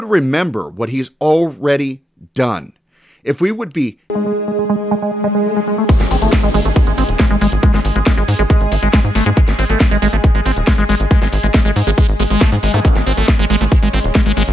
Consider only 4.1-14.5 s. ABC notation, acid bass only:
X:1
M:4/4
L:1/16
Q:1/4=138
K:none
V:1 name="Acid bass" clef=bass
_A, A, z A, A, A, z A, A, z A, A, =A, _A, A, =A, | _A, z C =A, z _A, A, =A, z _A, C z A, A, A, z | _A, A, z A, A, A, z A, A,2 =A, _A, A, z =A, _A, | _A, z C =A, z _A, A, =A, z _A, C z A, A, A, z |
_A, A, z A, A, A, z A, A, z A, A, =A, _A, A, =A, | _A, z C =A, z _A, A, =A, z _A, C z A, A, A, z |]